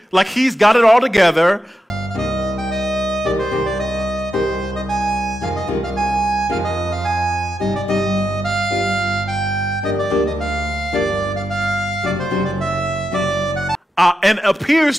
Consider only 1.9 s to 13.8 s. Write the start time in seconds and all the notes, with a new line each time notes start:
Already playing: G1 F5
2.10 F5
2.14 C2 C3 D#3 A#3 C4 G4 D#5
2.58 G5
2.71 D#5
3.24 C2 C3 D#3 G#3 C4 G4 D5
3.39 C5
3.51 C2 C3 D#3 G#3 C4 G4
3.66 D5
3.79 D#5
4.33 C2 C3 D#3 G#3 C4 G4 C5
4.76 D#5
4.89 G#5
5.41 F2 C3 D#3 G#3 C4 F4 F5
5.56 D#5
5.67 C2 C3 D#3 G#3 C4 F4
5.84 F5
5.97 G#5
6.49 F2 C3 D#3 G#3 C4 F4 F5
6.64 D#5
6.92 F5
7.05 G#5
7.59 G1 C3 G3 C4 D#4 G4 D#5
7.75 D5
7.88 G1 C3 G3 C4 D#4 G4 D#5
8.45 F5
8.70 G1 G3 B3 F4
9.28 G5
9.83 G1 D3 F3 A#3 D4 G4 D#5
9.99 D5
10.10 D2 D3 F3 A#3 D4 G4
10.27 D#5
10.40 F5
10.93 G1 D3 F3 A#3 D4 G4 D5
11.36 F5
11.50 F5
12.03 F#1 C3 F#3 A3 D4 F#4 D5
12.20 C5
12.30 F#1 C3 F#3 A3 D4 F#4
12.45 D5
12.61 E5
13.11 F#1 C3 F#3 A3 D4 F#4 D5
13.56 F#5
13.69 A5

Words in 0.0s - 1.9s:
like he's got it all together.